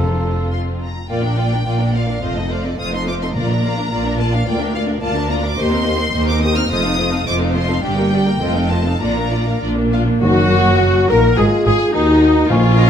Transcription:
Already playing: F1 F2 C4 F4 A4 C5
0.52 C6
0.83 A#5
1.09 A#1 A#2 A#3 F4 D5 F5 G5
1.23 D4 A#4 D5
1.38 A#3 F4 D5 F5
1.52 D4 A#4 D5
1.66 A#1 A#2 A#3 F4 D5 F5
1.80 D4 A#4 D5
1.95 A#3 F4 D5 F5
2.08 D4 A#4 D5
2.22 F1 F2 A3 F4 C5 D#5 F5
2.37 C4 D#4 A4 D#5
2.50 A3 F4 C5 D5 F5
2.64 C4 D#4 A4 D#5
2.78 F1 F2 A3 F4 C5 F5 D#6
2.93 C4 D#4 A4 D#5 C6
3.06 A3 F4 C5 F5 D6
3.21 C4 D#4 A4 D#5 C6
3.34 A#1 A#2 A#3 F4 D5 F5 A#5
3.49 D4 A#4 D5
3.63 A#3 F4 D5 F5
3.77 D4 A#4 D5
3.91 A#1 A#2 A#3 F4 D5 F5
4.05 D4 A#4 D5
4.18 A#3 F4 D5 F5 A5
4.33 D4 A#4 D5 F5
4.46 D2 A#3 F4 D5 F5 G5
4.59 D4 A#4 D5
4.74 A#3 F4 D5 F5
4.88 D4 A#4 D5
5.01 D2 A#3 F4 D5 F5 A5
5.15 D4 A#4 D5
5.30 A#3 F4 D5 F5 A#5
5.43 D4 A#4 D5 D6
5.58 D#2 A#3 G4 C5 D#5 C6
5.72 C4 D#4 A#4 C5
5.85 A#3 G4 C5 D#5
5.98 C4 D#4 A#4 C5
6.12 D#2 A#3 G4 C5 D#5
6.27 C4 D#4 A#4 C5 D6
6.41 A#3 G4 C5 D#5 D#6
6.55 C4 D#4 A#4 C5 F6
6.70 F1 F2 A3 F4 C5 D#5 D#6
6.84 C4 D#4 A4 F5
6.98 A3 F4 C5 D#5
7.12 C4 D#4 A4 F5
7.26 F1 F2 A3 F4 C5 D#5 D6
7.40 C4 D#4 A4 F5
7.54 A3 F4 C5 D#5 C6
7.69 C4 D#4 A4 F5
7.83 G1 G2 G3 D4 G4 D5 G5
7.98 A#3 G4 A#4 G5
8.13 G3 D4 G4 D5
8.27 A#3 G4 A#4 G5
8.41 F1 F2 A3 F4 C5 D#5
8.56 C4 D#4 A4 F5
8.70 A3 F4 C5 D#5 A5
8.86 C4 D#4 A4 F5
9.01 A#1 A#2 D4 F4 D5 A#5
9.16 A#3 D4 A#4 F5
9.31 D4 F4 D5
9.47 A#3 D4 A#4 F5
9.61 A#1 A#2 D4 F4 D5
9.77 A#3 D4
9.92 D4 F4 F5
10.08 A#3 D4
10.22 F#1 F#2 D#3 F#3 D#4 F#4
10.50 A#3
10.80 F#4
11.08 A#1 A#2 A#3 D#4 A#4
11.36 G#1 G#2 G#3 F4 G#4
11.65 G#1 G#2 G#3 G#4
11.93 D#2 D#3 D#4 F#4
12.49 A#1 A#2 F3 A#3 F4 F5 G#5 C#6
12.75 C#4 D#5 F5 A#5 C#6

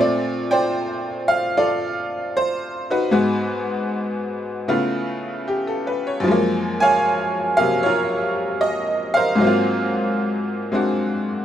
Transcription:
Already playing: A#2 A3 C4
0.01 D5
0.51 C5 D5 G5
1.28 F5
1.57 F4 A4 D5
2.37 C5
2.90 D#4 F#4 B4
3.11 G#2 G#3 B3 F#4
4.68 C#3 A3 B3 E4 F4
5.48 G4
5.67 A4
5.87 B4
6.07 C#5
6.20 F#2 F3
6.28 G#3 A#3
6.80 C#5 F5 G#5
7.57 C3 F#3 A#3 F5
7.83 F4 A#4 C#5
8.61 D#5
9.14 A#4 C5 F5
9.35 G#2 F#3
9.41 A#3 C4
9.46 F4
10.72 G#3 C4 D4 F#4

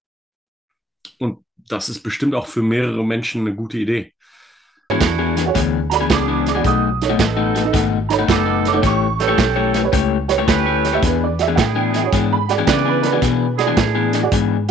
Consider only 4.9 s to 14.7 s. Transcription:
Already playing: D4 E4 F#4 B4
4.91 E3 B3 D4 G#4
5.01 E2, kick, snare, closed hi-hat
5.19 E3 B3 D4 G#4
5.36 E3 B3 D4 G#4 B4, snare, closed hi-hat
5.46 F#4 G#4 C#5, muted clean electric guitar stroke
5.55 D2 E3 B3 D4 G#4, kick, snare, closed hi-hat
5.90 F#4 G#4 D5 A#5, snare, closed hi-hat
5.95 B5
6.00 E3 B3 D4 G#4
6.09 C#2 E3 B3 D4 E4 G#4 D6, kick, snare, closed hi-hat
6.28 E3 B3 D4 G#4
6.45 G#4 D5 D6, snare, closed hi-hat
6.55 E3 B3 D4 F#4 G#4 D5
6.64 B1 B2 A3 D#4 F#4 D#6, kick, closed hi-hat
7.01 D#4 A4 C#5, snare, closed hi-hat
7.09 B2 A3 D#4 F#4
7.18 A1 B3 D#4 A4, kick, snare, closed hi-hat
7.37 B2 A3 D#4 F#4
7.54 B2 A3 D#4 F#4 A4 B4, snare, closed hi-hat
7.64 D#4 A4 D#5, muted clean electric guitar stroke
7.73 G#1 B2 A3 D#4 F#4, kick, snare, closed hi-hat
8.09 D#4 A4 C#5 A#5, snare, closed hi-hat
8.13 B5
8.19 B2 A3 D#4 F#4
8.27 F#1 B2 A3 B3 D#4 F#4 A4, kick, snare, closed hi-hat
8.31 D6
8.45 B2 A3 D#4 F#4
8.65 A4 C#5 D6, snare, closed hi-hat
8.73 B2 A3 D#4 F#4 A4 C#5
8.82 A1 A3 E4 G4 C#5, kick, snare, closed hi-hat
8.87 C#6
9.19 C#4 G4 A4 B4 C#5, snare, closed hi-hat
9.28 A3 E4 G4 C#5
9.38 B1, kick, snare, closed hi-hat
9.56 A3 E4 G4 C#5
9.73 A3 E4 G4 B4 C#5, snare, closed hi-hat
9.83 G4 B4 C#5, muted clean electric guitar stroke
9.92 C#2 A3 E4 G4 C#5, kick, closed hi-hat
10.28 G4 B4 C#5, snare, closed hi-hat
10.38 A3 E4 G4 C#5
10.47 D2 A3 C#4 E4 G4 B4 C#5, kick, snare, closed hi-hat
10.66 A3 E4 G4 C#5
10.83 B4 C#5, snare, closed hi-hat
10.93 A3 E4 G4 B4 C#5 E5
11.02 E2 E3 B3 D4 G#4 B4, kick, snare, closed hi-hat
11.24 D5
11.39 F#4 G#4 D5 E5, snare, closed hi-hat
11.48 E3 B3 D4 G#4
11.56 A2 D4 E4 G#4 F#5, kick, snare, closed hi-hat
11.61 G5
11.76 E3 B3 D4 G#4
11.93 E3 B3 D4 G#4 E5, snare, closed hi-hat
12.03 F#4 G#4 C#5, muted clean electric guitar stroke
12.12 G#2 E3 B3 D4 G#4, kick, snare, closed hi-hat
12.32 B5
12.48 F#4 G#4 D5 G5, snare, closed hi-hat
12.58 E3 B3 D4 G#4
12.66 C#3 E3 B3 D4 E4 G#4 B4 D5, kick, snare, closed hi-hat
12.85 E3 B3 D4 G#4 B4
13.02 G#4 A#4 D5, snare, closed hi-hat
13.07 B4
13.12 E3 B3 D4 F#4 G#4 D5
13.21 B2 E3 B3 D4 G#4, kick, snare, closed hi-hat
13.57 D4 E4 F#4 G#4 D5, snare, closed hi-hat
13.67 E3 B3 D4 G#4
13.77 A2, kick, snare, closed hi-hat
13.95 E3 B3 D4 G#4
14.13 E3 B3 D4 G#4 D5, snare, closed hi-hat
14.23 F#4 G#4 D5, muted clean electric guitar stroke
14.32 G#2 E3 B3 D4 G#4, kick, closed hi-hat

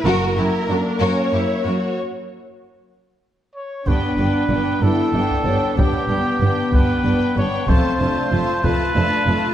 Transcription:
0.05 F#1 F#2 A#3 F#4 A#4
0.37 F#2 E4 G4
0.69 F#2 D4 F#4 A#4
1.00 F#2 C#4 F#4 A#4 C#5
1.33 F#2 E4 G4
1.64 F#2 F#4 A#4
3.56 C#5
3.87 G1 G2 B3 D4 B4 G5, taiko
4.18 G1 G2 B3 D4 G5
4.50 G1 G2 B3 D4 G5
4.81 G1 G2 B3 D4 E4 A4 G5
5.13 G1 G2 B3 D4 G5
5.31 taiko
5.45 G1 G2 B3 D4 C#5 G5
5.77 G1 G2 B3 D4 G4 G5, taiko
6.08 G1 G2 B3 D4 G5
6.41 G1 G2 B3 D4 G5
6.72 G1 G2 B3 D4 B4 G5, taiko
7.04 G1 G2 B3 D4 G5
7.36 G1 G2 B3 D4 C#5 G5
7.68 F1 F2 A3 C4 F4 C5 A5, taiko
7.98 F1 F2 A3 D4 F4 A5
8.30 F1 F2 A3 F4 A5
8.62 F1 F2 A3 F4 B4 A5, taiko
8.94 F1 F2 A3 D4 F4 A5
9.26 F1 F2 A3 F4 A5

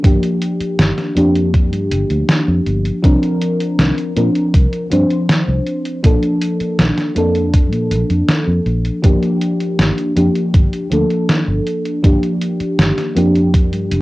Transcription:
0.03 G1 F3 A#3 D4 G4, kick, closed hi-hat
0.23 closed hi-hat
0.42 closed hi-hat
0.60 muted fingered electric bass stroke, closed hi-hat
0.79 G1, snare, closed hi-hat
0.98 snare, closed hi-hat
1.15 F2 F3 A#3 D4 G4, closed hi-hat
1.35 closed hi-hat
1.54 kick, closed hi-hat
1.73 G2, closed hi-hat
1.92 G1, closed hi-hat
2.10 D2, closed hi-hat
2.29 snare, closed hi-hat
2.48 F2
2.67 G1, closed hi-hat
2.85 closed hi-hat
3.03 C2 F3 C4 D4 A#4, kick, closed hi-hat
3.23 closed hi-hat
3.42 closed hi-hat
3.61 closed hi-hat
3.79 C2, snare, closed hi-hat
3.98 closed hi-hat
4.16 A#2 F3 C4 D4 A#4, closed hi-hat
4.35 closed hi-hat
4.54 C2, kick, closed hi-hat
4.73 closed hi-hat
4.90 G2 F3 C4 D4 C5, closed hi-hat
5.10 closed hi-hat
5.29 snare, closed hi-hat
5.48 C2
5.66 closed hi-hat
5.85 closed hi-hat
6.03 A#1 F3 A#3 D4 A4, kick, closed hi-hat
6.23 closed hi-hat
6.41 closed hi-hat
6.60 muted fingered electric bass stroke, closed hi-hat
6.79 A#1, snare, closed hi-hat
6.98 snare, closed hi-hat
7.15 F2 F3 A#3 D4 A4, closed hi-hat
7.35 closed hi-hat
7.54 kick, closed hi-hat
7.73 A#2, closed hi-hat
7.91 A#1, closed hi-hat
8.10 F2, closed hi-hat
8.29 snare, closed hi-hat
8.48 F2
8.66 A#1, closed hi-hat
8.85 closed hi-hat
9.02 G1 F3 A#3 D4 G4, kick, closed hi-hat
9.23 closed hi-hat
9.41 closed hi-hat
9.60 closed hi-hat
9.79 G1, snare, closed hi-hat
9.98 closed hi-hat
10.16 F2 F3 A#3 D4 G4, closed hi-hat
10.35 closed hi-hat
10.54 G1, kick, closed hi-hat
10.73 closed hi-hat
10.90 D2 F3 A#3 D4 A4, closed hi-hat
11.10 closed hi-hat
11.29 snare, closed hi-hat
11.48 G1
11.67 closed hi-hat
11.85 closed hi-hat
12.03 G1 F3 A#3 D4 G4, kick, closed hi-hat
12.23 closed hi-hat
12.42 closed hi-hat
12.60 muted fingered electric bass stroke, closed hi-hat
12.79 G1, snare, closed hi-hat
12.98 snare, closed hi-hat
13.15 F2 F3 A#3 D4 G4, closed hi-hat
13.35 closed hi-hat
13.54 kick, closed hi-hat
13.73 G2, closed hi-hat
13.91 G1, closed hi-hat

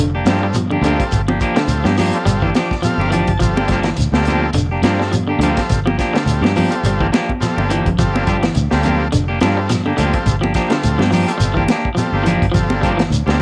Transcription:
Already playing: F1
0.00 D3
0.15 A#3 D4 G4
0.25 G2 F3 G3 A#3 C4 D4 F4 A4, snare, closed hi-hat, high conga, shekere
0.29 G4
0.43 G3
0.54 F3, closed hi-hat, high conga, shekere
0.70 D3 A#3 D4 G4, low conga
0.81 D2 D3 F3 G3 A#3 C4 F4 A4, closed hi-hat, low conga, shekere
0.85 D4 G4
1.00 kick, closed hi-hat
1.12 G1, kick, closed hi-hat, high conga, shekere
1.28 F3 A#3 D4 G4, high conga
1.40 F3 A#3 D4 G4, kick, closed hi-hat, shekere
1.54 D3 G3 C4 F4 A4, snare, closed hi-hat
1.68 D2, closed hi-hat, high conga, shekere
1.84 G2 F3 A#3 D4 G4, snare, high conga
1.97 F3 A#3 D4 G4, snare, open hi-hat, low conga, shekere
2.13 G3 C4 F4 A4, closed hi-hat
2.25 G1 G3, closed hi-hat, high conga, shekere
2.42 E3 A#3 D4 G4, kick
2.55 F3 D4 G4 D5, muted clean electric guitar stroke, snare, closed hi-hat, high conga, shekere
2.71 kick, snare
2.82 F3 G3 C4 F4 A4 F5, muted fingered electric bass stroke, closed hi-hat, high conga, shekere
2.98 G1 A#3 D4 G4, high conga, low conga
3.11 E3 F3 D4 G4 A5, muted clean electric guitar stroke, closed hi-hat, low conga, shekere
3.27 G1, kick, closed hi-hat
3.39 G1 F3 G3 C4 F4 A4, kick, closed hi-hat, high conga, shekere
3.57 A#3 D4 G4, high conga
3.68 F3 G3 A#3 D4 G4, kick, snare, closed hi-hat
3.72 shekere
3.83 E3, snare, closed hi-hat
3.97 D2, closed hi-hat, high conga, shekere
4.12 D2 G3 A#3 C4 D4 F4 G4 A4, snare, high conga
4.25 F3 A#3 D4 G4, closed hi-hat, high conga, low conga, shekere
4.53 F1 D3, closed hi-hat, high conga
4.57 shekere
4.71 A#3 D4 G4
4.82 G2 F3 G3 A#3 C4 D4 F4 G4 A4, snare, closed hi-hat, high conga, shekere
5.00 G3, snare
5.12 F3, closed hi-hat, high conga, shekere
5.27 D3 A#3 D4 G4
5.39 D2 D3 F3 G3 A#3 C4 D4 F4, closed hi-hat
5.43 G4 A4, low conga, shekere
5.57 kick, snare, closed hi-hat
5.69 G1, kick, closed hi-hat, high conga, shekere
5.86 F3 A#3 G4, high conga
5.98 F3 A#3 D4 G4, kick, snare, closed hi-hat, shekere
6.13 D3 G3 C4 F4 A4, snare, closed hi-hat
6.26 D2, closed hi-hat, high conga, shekere
6.41 G2 F3 A#3 D4 G4, snare, high conga
6.56 F3 A#3 D4 G4, open hi-hat, high conga, low conga, shekere
6.69 G3 C4 F4 A4, closed hi-hat
6.83 G1 G3, closed hi-hat, high conga, shekere
7.00 E3 A#3 D4 G4, kick
7.12 F3 A#3 D4 G4, snare, closed hi-hat, high conga, shekere
7.29 kick, high conga
7.40 F3 G3 C4 F4 A4, muted fingered electric bass stroke, snare, closed hi-hat, high conga, shekere
7.57 G1 A#3 D4 G4, low conga
7.69 E3 F3 A#3 D4 G4, closed hi-hat, low conga, shekere
7.85 G1, kick, closed hi-hat, low conga
7.98 G1 F3 G3 C4 F4 A4, kick, closed hi-hat, high conga, shekere
8.14 A#3 D4 G4, high conga
8.26 F3 G3 D4 G4, muted clean electric guitar stroke, kick, closed hi-hat, shekere
8.43 E3, snare, closed hi-hat
8.55 D2, closed hi-hat, high conga, shekere
8.71 D2 G3 A#3 C4 D4 F4 G4 A4, snare, high conga
8.83 A#3 D4 G4, muted clean electric guitar stroke, closed hi-hat, high conga, low conga, shekere
9.12 F1 D3, closed hi-hat, high conga, shekere
9.28 A#3 D4 G4
9.41 G2 F3 G3 A#3 C4 D4 F4 G4 A4, snare, closed hi-hat, high conga, shekere
9.57 G3
9.69 F3, snare, closed hi-hat, high conga, shekere
9.86 D3 A#3 D4 G4, high conga
9.96 D2 D3 F3 G3 A#3 C4 D4 F4 G4 A4, closed hi-hat, low conga, shekere
10.13 kick, closed hi-hat
10.26 G1, kick, closed hi-hat, high conga, shekere
10.41 F3 A#3 D4 G4, high conga
10.54 F3 A#3 D4 G4, kick, snare, closed hi-hat, shekere
10.68 D3 G3 C4 F4 A4, snare, closed hi-hat
10.83 D2, closed hi-hat, high conga, shekere
10.98 G2 F3 A#3 D4 G4, snare, high conga
11.11 F3 A#3 D4 G4, open hi-hat, low conga, shekere
11.26 G3 C4 F4 A4, closed hi-hat
11.38 G1, muted clean electric guitar stroke, closed hi-hat, high conga, shekere
11.54 E3 D4 G4, kick
11.58 A#3
11.68 A#3 D4 G4, muted clean electric guitar stroke, snare, closed hi-hat, high conga, shekere
11.85 kick
11.95 F3 G3 C4 F4 A4, muted fingered electric bass stroke, closed hi-hat, high conga, shekere
12.12 G1 A#3 D4 G4
12.24 E3 F3 A#3 G4, closed hi-hat, low conga, shekere
12.28 D4
12.42 G1, kick, closed hi-hat
12.52 G1 F3 G3 C4 F4 A4, kick, closed hi-hat, high conga
12.56 shekere
12.70 A#3 D4, muted clean electric guitar stroke, high conga
12.81 F3 G3 A#3 D4 G4, kick, closed hi-hat, shekere
12.97 E3, snare, closed hi-hat
13.10 D2, closed hi-hat, high conga, shekere
13.26 D2 G3 A#3 C4 D4 F4 G4 A4, snare, high conga

